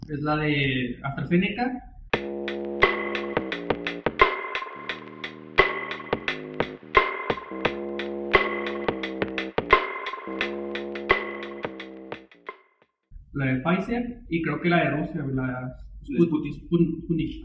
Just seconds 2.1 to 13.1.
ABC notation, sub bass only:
X:1
M:4/4
L:1/16
Q:"Swing 16ths" 1/4=87
K:Bbm
V:1 name="Sub bass" clef=bass
D,,6- D,, C,, B,,,3 F,,, z3 =D,,, | E,,,6- E,,, F,,, A,,,3 E,,, z3 C,, | D,,6- D,, C,,4 B,,, z3 C,, | D,,6- D,, C,,4 B,,, z3 C,, |]